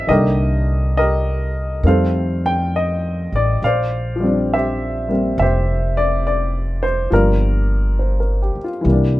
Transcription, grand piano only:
0.00 0.10 E5 medium
0.07 1.82 D#3 soft
0.07 1.83 G3 soft
0.07 1.85 A#3 soft
0.07 0.98 G4 medium
0.07 0.97 A#4 medium
0.07 0.96 D#5 medium
0.12 1.85 D3 soft
0.97 1.81 G4 soft
0.97 1.81 A#4 medium
0.97 1.87 D#5 medium
1.84 3.60 D#3 soft
1.84 3.61 G3 soft
1.84 3.61 A3 soft
1.84 3.61 C4 soft
1.84 2.45 F5 medium
1.88 3.59 A4 medium
1.88 3.59 C5 soft
2.46 2.74 G5 medium
2.76 3.29 D#5 medium
3.36 3.64 D5 medium
3.64 4.53 C5 medium
3.64 5.36 D5 medium
3.64 4.53 F5 medium
4.16 7.09 F3 soft
4.20 5.07 G3 soft
4.20 5.10 C4 soft
4.27 7.12 D4 medium
4.54 5.40 G4 soft
4.54 5.41 C5 soft
4.54 5.38 E5 medium
5.09 7.10 G3 soft
5.09 7.12 A#3 soft
5.09 7.13 C4 soft
5.39 7.09 G4 soft
5.39 6.81 C5 medium
5.39 5.98 E5 medium
5.97 6.23 D5 medium
6.27 6.85 D5 medium
6.83 7.09 C5 medium
7.10 8.84 F3 medium
7.10 8.83 G3 soft
7.10 8.86 A#3 soft
7.10 8.82 D4 medium
7.10 8.63 F4 soft
7.10 8.19 A#4 medium
7.99 8.39 C5 soft
8.20 8.57 A#4 soft
8.42 8.69 G4 soft
8.64 8.94 F4 soft
8.81 9.20 E3 medium
8.81 9.20 G3 soft
8.88 9.20 A#3 soft
8.88 9.20 D4 medium

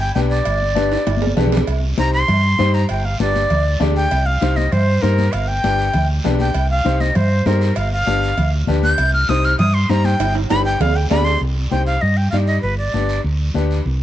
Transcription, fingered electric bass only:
0.16 0.40 B1 medium
0.46 0.95 G1 loud
1.07 1.31 G1 medium
1.37 1.62 B1 medium
1.68 1.92 C2 medium
1.98 2.23 C2 medium
2.29 2.53 G2 loud
2.60 2.84 G2 loud
2.90 3.14 G1 loud
3.20 3.44 G1 medium
3.50 3.75 D2 loud
3.81 4.05 D2 medium
4.12 4.36 C2 loud
4.42 4.66 C2 medium
4.73 4.97 G2 loud
5.03 5.28 G2 medium
5.34 5.58 G1 loud
5.64 5.88 G1 medium
5.94 6.19 D2 medium
6.25 6.49 B1 medium
6.55 6.79 C2 loud
6.86 7.10 C2 medium
7.16 7.40 G2 loud
7.46 7.71 G2 loud
7.77 8.01 G1 medium
8.07 8.32 G1 medium
8.38 8.62 D2 medium
8.68 8.93 D2 loud
8.99 9.23 C2 loud
9.29 9.53 C2 medium
9.59 9.84 G2 loud
9.89 10.14 G2 loud
10.20 10.44 G1 loud
10.50 10.75 G1 medium
10.80 11.05 D2 loud
11.11 11.35 D2 loud
11.41 11.66 C2 medium
11.72 11.96 C2 medium
12.03 12.27 G2 medium
12.33 12.57 G2 medium
12.63 12.88 G1 medium
12.94 13.18 G1 medium
13.24 13.49 D2 medium
13.55 13.80 D2 medium
13.86 14.03 C2 medium

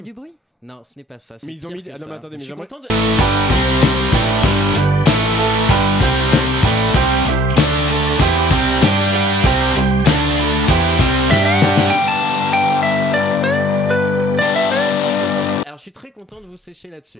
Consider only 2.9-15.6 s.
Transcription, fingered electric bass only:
2.90 3.16 A1 medium
3.19 3.48 G1 medium
3.50 4.09 C2 loud
4.12 4.42 A1 loud
4.43 4.73 G1 loud
4.75 5.05 G1 medium
5.06 5.65 A1 medium
5.68 5.98 G1 loud
6.00 6.59 C2 medium
6.63 6.92 A1 loud
6.94 7.23 C2 loud
7.25 7.54 C2 medium
7.57 8.15 D2 medium
8.19 8.49 E2 loud
8.51 8.80 C2 medium
8.82 9.40 G2 loud
9.44 9.73 C2 medium
9.76 10.05 C2 medium
10.06 10.65 D2 medium
10.68 10.98 E2 loud
10.99 11.29 C2 medium
11.30 11.89 G2 loud

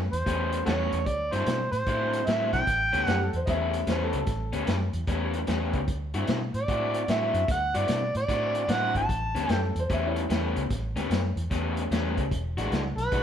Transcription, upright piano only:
3.10 3.21 G4 medium
3.23 3.35 A4 medium
3.36 3.48 C5 medium
3.46 3.48 D#5 medium
3.46 3.87 E5 loud
3.90 4.01 C5 medium
4.03 4.15 A4 medium
4.16 4.54 A4 medium
9.52 9.77 A4 medium
9.80 9.91 C5 medium
9.93 10.05 E5 medium
10.07 10.43 E4 medium
10.07 10.45 C#5 medium

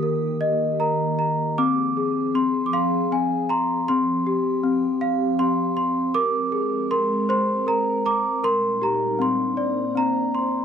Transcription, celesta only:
0.00 1.19 G4 medium
0.00 0.79 A#4 medium
0.00 0.76 D#6 medium
0.41 1.58 D#5 medium
0.80 1.58 A#4 medium
0.80 1.18 A#5 medium
1.19 1.58 A#5 medium
1.58 2.33 C4 medium
1.58 2.31 D6 medium
1.97 3.50 G#4 medium
2.34 3.10 C4 medium
2.34 2.67 C6 medium
2.66 2.73 D6 medium
2.73 3.88 F5 medium
2.73 3.13 C6 medium
3.12 3.88 C4 medium
3.12 3.48 G#5 medium
3.49 3.85 A#5 medium
3.49 3.87 C6 medium
3.88 4.62 C4 medium
3.88 5.38 C6 medium
4.27 5.77 G4 medium
4.64 5.38 C4 medium
5.01 6.14 F5 medium
5.39 6.14 C4 medium
5.39 5.75 C6 medium
5.77 6.14 C6 medium
6.14 6.90 A#4 medium
6.14 6.86 D6 loud
6.52 8.05 G#4 medium
6.91 7.66 A#4 medium
6.91 7.29 C6 medium
7.29 8.43 C5 medium
7.29 7.65 C6 medium
7.67 8.42 A#4 medium
7.67 8.03 A#5 medium
8.06 8.43 A#5 medium
8.06 8.41 D6 medium
8.44 9.20 A#4 medium
8.44 8.83 C6 loud
8.82 9.20 G4 medium
8.82 9.22 A#5 medium
9.19 9.94 C4 medium
9.19 10.00 C6 medium
9.57 10.64 D5 medium
9.95 10.64 C4 medium
9.95 10.64 A#5 medium
10.35 10.64 C6 medium

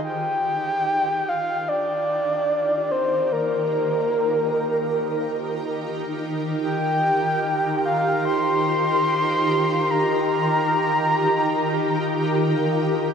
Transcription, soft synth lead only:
0.03 1.30 G5 loud
1.29 1.70 F5 loud
1.68 2.93 D5 loud
2.91 3.34 C5 medium
3.32 5.79 A#4 medium
6.63 7.82 G5 loud
7.86 8.24 F5 medium
8.25 9.92 C6 loud
9.91 12.37 A#5 loud

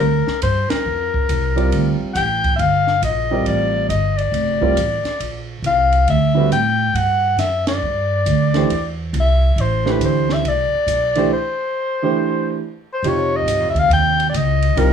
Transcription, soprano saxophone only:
0.00 0.39 A#4 medium
0.43 0.71 C5 medium
0.70 2.00 A#4 medium
2.13 2.18 F#5 medium
2.13 2.55 G5 medium
2.56 2.61 E5 medium
2.56 3.03 F5 medium
3.05 3.48 D#5 medium
3.47 3.89 D5 medium
3.90 4.19 D#5 medium
4.18 5.49 D5 medium
5.67 6.06 F5 medium
6.10 6.50 E5 medium
6.53 6.97 G5 medium
6.96 7.39 F#5 medium
7.39 7.65 E5 medium
7.68 8.94 D5 medium
9.20 9.62 E5 loud
9.61 9.92 C5 medium
9.90 10.03 B4 medium
10.05 10.35 C5 medium
10.33 10.50 E5 medium
10.48 11.33 D5 medium
11.33 12.58 C5 medium
12.94 13.10 C5 medium
13.09 13.38 C#5 medium
13.36 13.69 D#5 medium
13.70 13.81 E5 medium
13.79 13.93 F5 medium
13.93 14.28 G5 loud
14.30 14.38 D5 medium
14.37 14.80 D#5 medium
14.78 14.92 A#4 medium

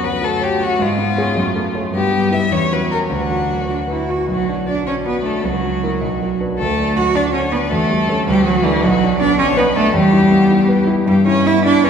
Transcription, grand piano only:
0.00 0.76 F#2 medium
0.00 0.34 C#4 medium
0.00 0.15 F#4 medium
0.22 0.53 F#4 medium
0.41 0.72 C#5 medium
0.60 0.80 F#4 medium
0.79 1.35 G#2 medium
0.98 1.29 B3 medium
1.18 1.35 C#4 medium
1.18 1.35 G#4 medium
1.36 1.92 F#2 medium
1.55 1.86 A3 medium
1.75 1.92 C#4 medium
1.75 1.92 A4 medium
1.93 2.50 G2 medium
2.13 2.44 G3 medium
2.31 2.49 E4 soft
2.31 2.49 B4 medium
2.51 3.08 E2 medium
2.71 3.02 F#3 soft
2.91 3.09 F#4 soft
2.91 3.09 A#4 medium
3.10 4.25 D2 medium
3.31 3.62 F#4 soft
3.50 3.82 F#3 soft
3.69 4.01 F#4 soft
3.88 4.20 B4 soft
4.08 4.28 F#4 soft
4.28 5.40 B1 medium
4.49 4.79 D4 soft
4.68 4.98 F#3 medium
4.86 5.17 D4 medium
5.06 5.37 F#4 medium
5.24 5.44 D4 medium
5.44 6.00 C#2 medium
5.63 5.94 F#3 soft
5.83 6.00 E4 soft
5.83 6.00 A#4 medium
6.01 6.56 B1 medium
6.21 6.51 F#3 medium
6.40 6.57 D4 soft
6.40 6.57 B4 medium
6.59 7.68 D2 medium
6.78 7.08 D4 medium
6.97 7.27 F#3 medium
7.14 7.44 D4 medium
7.33 7.63 F#4 medium
7.52 7.71 D4 medium
7.71 8.25 E2 medium
7.90 8.19 G3 medium
8.08 8.25 C#4 medium
8.08 8.25 A4 medium
8.27 8.81 D2 medium
8.45 8.75 F#3 medium
8.64 8.81 D4 medium
8.64 8.81 A4 medium
8.84 9.92 B1 medium
9.02 9.32 D4 medium
9.21 9.50 B3 medium
9.39 9.69 D4 medium
9.56 9.87 B4 medium
9.77 9.95 D4 medium
9.94 11.03 E2 medium
10.13 10.43 E4 medium
10.31 10.62 B3 medium
10.51 10.81 E4 medium
10.68 10.99 B4 medium
10.87 11.07 E4 medium
11.06 11.89 G2 medium
11.27 11.57 E4 medium
11.45 11.76 B3 medium
11.65 11.89 E4 medium
11.84 11.89 B4 medium

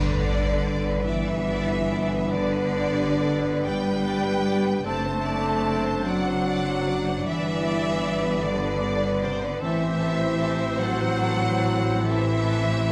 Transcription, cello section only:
0.00 1.04 D3 medium
1.08 2.31 E3 medium
2.32 3.64 D3 medium
3.65 4.85 G3 medium
4.86 6.07 A3 medium
6.07 7.24 F#3 medium
7.26 8.45 E3 medium
8.46 9.23 D3 medium
9.24 9.43 C3 medium
9.43 9.62 D3 medium
9.62 10.78 E3 medium
10.81 12.03 F#3 medium
12.04 12.91 E3 medium

